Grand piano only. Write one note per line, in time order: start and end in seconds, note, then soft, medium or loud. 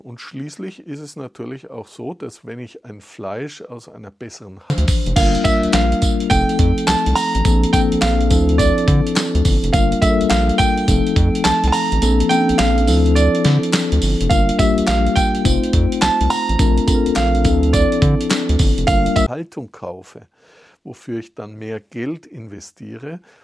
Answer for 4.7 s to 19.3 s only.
4.70 4.83 F5 medium
5.16 5.46 F5 medium
5.44 5.71 E5 medium
5.73 6.27 F5 medium
6.30 6.89 G5 loud
6.87 7.14 A5 loud
7.15 7.69 A#5 loud
7.73 7.79 G5 loud
8.01 8.55 F5 medium
8.58 9.12 D5 medium
9.73 10.00 F5 medium
10.02 10.31 E5 medium
10.29 10.57 F5 loud
10.58 11.47 G5 loud
11.44 11.66 A5 loud
11.68 11.73 A5 medium
11.72 12.32 A#5 loud
12.29 12.59 G5 loud
12.58 13.17 F5 loud
13.15 13.69 D5 medium
14.30 14.57 F5 medium
14.59 14.88 E5 medium
14.87 15.17 F5 loud
15.16 15.98 G5 loud
16.01 16.31 A5 loud
16.30 17.12 A#5 loud
17.16 17.75 F5 loud
17.73 18.26 D5 medium
18.87 19.17 F5 loud
19.16 19.22 E5 loud